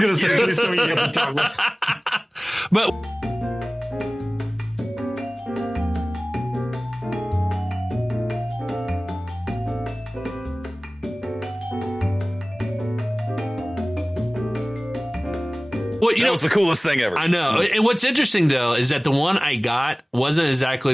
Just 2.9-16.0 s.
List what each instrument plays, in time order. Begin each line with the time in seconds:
Already playing: upright bass D2
3.02 vibraphone G5, high bongo, high conga, high timbale, maracas
3.22 upright bass A#1, vibraphone F5, high bongo, low bongo, high conga, high timbale, low timbale, claves, maracas
3.41 grand piano A#3 F4 C5, high bongo, high conga, maracas
3.61 vibraphone D#5, high bongo, high conga, high timbale, maracas
3.81 high conga, high timbale, maracas
3.91 grand piano C4 C#4 G#4
4.00 grand piano C4 C#4 G#4, high bongo, high conga, high timbale, low timbale, claves, maracas
4.20 upright bass A1, high bongo, high conga, maracas
4.39 high bongo, high conga, high timbale, maracas
4.59 high bongo, high conga, high timbale, claves, maracas
4.78 upright bass G#1, vibraphone C#5, high bongo, low bongo, high conga, low timbale, maracas
4.97 grand piano B3 C#4 G4, high bongo, high conga, high timbale, maracas
5.16 vibraphone F5, high bongo, high conga, high timbale, claves, maracas
5.36 vibraphone G5, high conga, maracas
5.46 grand piano A#3 C4 G4
5.56 grand piano A#3 C4 G4, vibraphone F5, high bongo, high conga, high timbale, low timbale, maracas
5.75 upright bass D#2, vibraphone G5, high bongo, high conga, low conga, high timbale, claves, maracas
5.94 vibraphone G5, high bongo, high conga, low conga, maracas
6.15 vibraphone G#5, high bongo, high conga, high timbale, maracas
6.34 upright bass B1, high bongo, low bongo, high conga, high timbale, low timbale, claves, maracas
6.53 grand piano A#3 C4 G4, high bongo, high conga, maracas
6.73 vibraphone A5, high bongo, high conga, high timbale, maracas
6.93 high conga, high timbale, maracas
7.02 grand piano A3 D#4 F4
7.12 grand piano A3 D#4 G#4, vibraphone G#5, high bongo, high conga, high timbale, low timbale, claves, maracas
7.32 upright bass F#2, high bongo, high conga, maracas
7.51 vibraphone F#5, high bongo, high conga, high timbale, maracas
7.67 vibraphone F5, high bongo, high conga, claves
7.71 vibraphone F#5, high timbale
7.90 upright bass A#1, vibraphone D#5, high bongo, low bongo, high conga, low timbale, maracas
8.10 grand piano A3 D#4 F4, high bongo, high conga, high timbale, maracas
8.30 vibraphone F5, high bongo, high conga, high timbale, claves, maracas
8.49 vibraphone G5, high conga, maracas
8.59 grand piano C4 D4 A4
8.68 grand piano C4 D4 A4, vibraphone F5, high bongo, high conga, high timbale, low timbale, maracas
8.88 upright bass F2, high bongo, high conga, low conga, high timbale, claves, maracas
9.08 vibraphone A5, high bongo, high conga, low conga, maracas
9.27 vibraphone G5, high bongo, high conga, high timbale, maracas
9.47 upright bass A1, vibraphone F5, high bongo, low bongo, high conga, high timbale, low timbale, claves, maracas
9.65 grand piano C4 D4 A4, high bongo, high conga, maracas
9.86 vibraphone E5, high bongo, high timbale, maracas
10.06 high conga, high timbale, maracas
10.14 grand piano C4 G4 B4
10.24 grand piano C4 G4 B4, high bongo, high conga, high timbale, low timbale, claves, maracas
10.45 upright bass D2, high bongo, high conga, maracas
10.64 high bongo, high conga, high timbale, maracas
10.84 high bongo, high conga, high timbale, claves
11.03 upright bass G1, vibraphone D5, high bongo, low bongo, high conga, low timbale, maracas
11.22 grand piano C4 F#4 A4, high bongo, high conga, high timbale, maracas
11.42 vibraphone F#5, high bongo, high conga, high timbale, claves, maracas
11.55 vibraphone F#5
11.61 vibraphone G5, high conga, maracas
11.71 grand piano B3 F#4 A4
11.81 grand piano B3 F#4 A4, high bongo, high conga, high timbale, low timbale, maracas
12.00 upright bass G2, vibraphone D5, high bongo, high conga, low conga, high timbale, claves, maracas
12.20 high bongo, high conga, maracas
12.40 vibraphone E5, high bongo, high conga, high timbale
12.52 vibraphone D5
12.59 upright bass A2, vibraphone C#5, high bongo, low bongo, high conga, high timbale, low timbale, claves, maracas
12.68 vibraphone D5
12.78 grand piano B3 F#4 A4, high bongo, high conga, maracas
12.99 vibraphone D#5, high bongo, high timbale, maracas
13.18 vibraphone F5, high conga, high timbale, maracas
13.27 grand piano C4 D#4 G4
13.37 grand piano C4 D#4 A4, vibraphone G5, high bongo, high conga, high timbale, low timbale, claves, maracas
13.58 upright bass F2, vibraphone F5, high bongo, high conga, high timbale, maracas
13.77 vibraphone D#5, high bongo, low timbale, maracas
13.97 high bongo, high conga, high timbale, claves, maracas
14.16 upright bass A#1, high bongo, low bongo, high conga, low timbale, maracas
14.34 grand piano A3 D#4 G4, high bongo, high conga, low timbale, maracas
14.54 grand piano C4 D4 A4, high bongo, high timbale, claves, maracas
14.76 vibraphone C5, high conga, maracas
14.95 vibraphone F5, high bongo, high conga, high timbale, low timbale, maracas
15.13 upright bass D2, vibraphone D5, high bongo, high conga, low conga, high timbale, claves, maracas
15.23 grand piano C4 D4 F4
15.34 high bongo, high conga, maracas
15.53 high bongo, high conga, high timbale, maracas
15.71 upright bass G#1, grand piano C4 D4 G4, vibraphone A#4, high bongo, low bongo, high conga, high timbale, low timbale, claves, maracas
15.92 high bongo, high conga, maracas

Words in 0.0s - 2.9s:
gonna say please tell me you got the top one. But